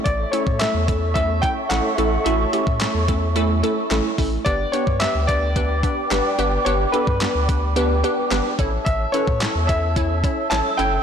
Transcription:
<<
  \new Staff \with { instrumentName = "Flute section" } { \time 4/4 \key a \mixolydian \tempo 4 = 109 <a' cis'' e'' cis'''>1~ | <a' cis'' e'' cis'''>1 | <b' g''>1~ | <b' g''>2.~ <b' g''>8 <e'' e'''>8~ |
<e'' e'''>1 | }
  \new Staff \with { instrumentName = "Grand piano" } { \time 4/4 \key a \mixolydian d''8 cis''8 e''4 e''8 g''8 fis''4 | e''4 r2. | d''8 cis''8 e''8 d''2~ d''8 | cis''8 b'2 r4. |
e''8 cis''4 e''4. a''8 g''8 | }
  \new Staff \with { instrumentName = "Synth pluck" } { \time 4/4 \key a \mixolydian <a cis' e' a'>8 <a cis' e' a'>8 <a cis' e' a'>8 <a cis' e' a'>8 <a cis' e' a'>8 <a cis' e' a'>8 <a cis' e' a'>8 <a cis' e' a'>8 | <a cis' e' fis'>8 <a cis' e' g'>8 <a cis' e' a'>8 <a cis' e' a'>8 <a cis' e' a'>8 <a cis' e' a'>8 <a cis' e' a'>8 <a cis' e' a'>8 | <b d' g' b'>8 <b d' g' b'>8 <b d' g' b'>8 <b d' g' b'>8 <b d' g' b'>8 <b d' g' b'>8 <b d' g' b'>8 <b d' g' b'>8 | <b d' g' b'>8 <b d' g' a'>8 <b d' g' b'>8 <b d' g' b'>8 <b d' g' b'>8 <b d' g' b'>8 <b d' g' b'>8 <cis' e' a' cis''>8~ |
<cis' e' a' cis''>8 <cis' e' a' b'>8 <cis' e' a' cis''>8 <cis' e' a' cis''>8 <cis' e' a' cis''>8 <cis' e' a' cis''>8 <cis' e' a' cis''>8 <cis' e' a' cis''>8 | }
  \new Staff \with { instrumentName = "Sub bass" } { \clef bass \time 4/4 \key a \mixolydian a,,8 r16 a,8 e,4.~ e,16 a,,16 r16 a,,8 | a,,8 r16 a,8 e,4.~ e,16 a,,16 r16 a,,8 | g,,8 r16 g,8 d,4.~ d,16 g,,16 r16 g,,8 | g,,8 r16 g,8 d,4.~ d,16 g,,16 r16 a,,8 |
a,,8 r16 a,8 e,4.~ e,16 a,,16 r16 fis,,8 | }
  \new DrumStaff \with { instrumentName = "Drums" } \drummode { \time 4/4 <hh bd>8 hh16 bd16 <hc hh sn>8 <hh bd>8 <hh bd>8 <hh bd>8 <hc hh sn>8 hh8 | hh8 hh16 bd16 <hc hh sn>8 <hh bd>8 hh8 hh8 <hc hh sn>8 <hho bd>8 | <hh bd>8 hh16 bd16 <hc hh sn>8 <hh bd>8 <hh bd>8 <hh bd>8 <hc hh sn>8 hh8 | hh8 hh16 bd16 <hc hh sn>8 <hh bd>8 hh8 hh8 <hc hh sn>8 <hh bd>8 |
<hh bd>8 hh16 bd16 <hc hh sn>8 <hh bd>8 <hh bd>8 <hh bd>8 <hc hh sn>8 hh8 | }
>>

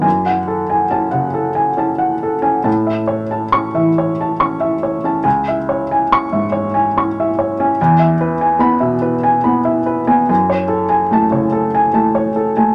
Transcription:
<<
  \new Staff \with { instrumentName = "Felt piano" } { \time 3/4 \key fis \minor \tempo 4 = 71 << { r4 a''8 r4. | r4 cis'''8 r4. | r4 cis'''8 r4. | r4 b''8 r4. |
r4 a''8 r4. | } \\ { gis''16 fis''16 a'16 gis''8 fis''16 a'16 gis''16 a''16 fis''16 a'16 gis''16 | a''16 e''16 cis''16 a''8 e''16 cis''16 a''16 cis'''16 e''16 cis''16 a''16 | gis''16 e''16 cis''16 gis''8 e''16 cis''16 gis''16 cis'''16 e''16 cis''16 gis''16 | gis''16 e''16 b'16 gis''8 e''16 b'16 gis''16 b''16 e''16 b'16 gis''16 |
gis''16 cis''16 a'16 gis''8 cis''16 a'16 gis''16 a''16 cis''16 a'16 gis''16 | } >> }
  \new Staff \with { instrumentName = "Felt piano" } { \time 3/4 \key fis \minor fis,4 cis'16 cis8 r16 cis'8 r16 cis'16 | a,4 cis'16 e8 r16 cis'8 r16 cis'16 | cis,4 cis'16 gis,8 r16 cis'8 r16 cis'16 | e,4 b16 b,8 r16 b8 r16 b16 |
fis,4 a16 cis8 r16 a8 r16 a16 | }
>>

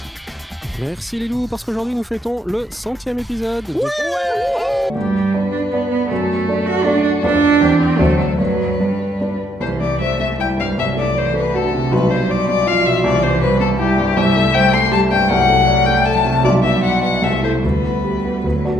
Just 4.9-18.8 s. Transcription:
<<
  \new Staff \with { instrumentName = "Violin" } { \time 3/4 \key g \major \tempo 4 = 157 g'4 b'2 | a'2 fis'4 | a'4 g'4 a'4 | b'2~ b'8 r8 |
\key c \major c''8 d''8 e''8 e''8 g''8 f''8 | e''8 d''8 c''8 b'8 a'4 | b'8 c''8 d''8 d''8 f''8 e''8 | d''8 c''8 b'8 a'8 g'4 |
\key g \major e''4 g''8 c'''8 a''8 g''8 | fis''4. g''8 a''4 | d''8 e''8 fis''8 fis''8 e''8 c''8 | b'2~ b'8 r8 | }
  \new Staff \with { instrumentName = "Grand piano" } { \time 3/4 \key g \major g,4 <b d' d''>4 <b d' d''>4 | fis,4 <a d' d''>4 <a d' d''>4 | <f, g d' b'>4 <e, g c' c''>4 <d, fis d' c''>4 | g,4 <g d' b'>4 <g d' b'>4 |
\key c \major c,8 g8 c''8 g8 e'8 g,8 | c,8 a8 d''8 a8 fis'8 c8 | b,,8 g8 d''8 g8 f'8 b,8 | c,8 g8 c''8 g8 e'8 g,8 |
\key g \major c,8 a8 c''8 a8 g'8 g,8 | c,8 a8 d''8 a8 a'8 c8 | b,,8 b8 d''8 b8 c,8 <e' a'>8 | d,8 b8 g'8 b8 d,8 <d' fis'>8 | }
  \new Staff \with { instrumentName = "Cello" } { \clef bass \time 3/4 \key g \major g4. d'8 b8 b8 | a4. fis'8 d'8 d'8 | d'4. c'8 a8 fis8 | fis4 g4. r8 |
\key c \major e4 a4 g4 | fis4 e4 d4 | g2 f4 | e4 g4 g4 |
\key g \major g4 g4 g4 | fis2 fis4 | g2 a4 | g2 fis8 r8 | }
>>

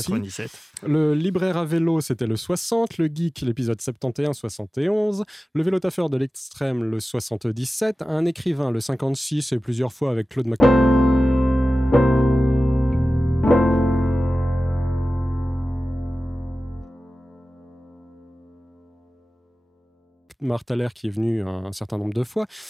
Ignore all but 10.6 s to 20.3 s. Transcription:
<<
  \new Staff \with { instrumentName = "Grand piano" } { \time 6/8 \key f \major \tempo 4. = 35 << { d''16 r2 r8. | r2. | r2. | } \\ { <c a c' f' c''>4. <c bes e' g' c''>4. | <f, a e' f' c''>2.~ | <f, a e' f' c''>2. | } >> }
  \new Staff \with { instrumentName = "Fingered electric bass" } { \clef bass \time 6/8 \key f \major c,4. c,4 e,,8 | f,,2.~ | f,,2. | }
>>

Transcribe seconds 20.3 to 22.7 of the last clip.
Martaler qui est venu un, un certain nombre de fois,